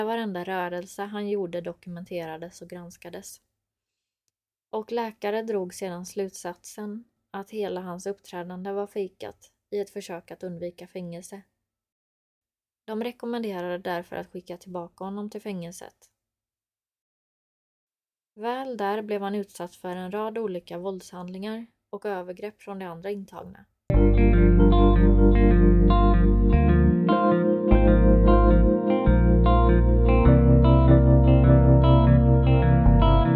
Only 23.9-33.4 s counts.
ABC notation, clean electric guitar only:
X:1
M:4/4
L:1/16
Q:"Swing 16ths" 1/4=76
K:Gphr
V:1 name="Clean electric guitar" clef=bass
z B, F,2 F F, z B, F,2 F F, z B, F,2 | F F, z C F,2 F F, z C F,2 F F, z C | =E,2 =E E, z C E,2 E E, z C E,2 E E, |]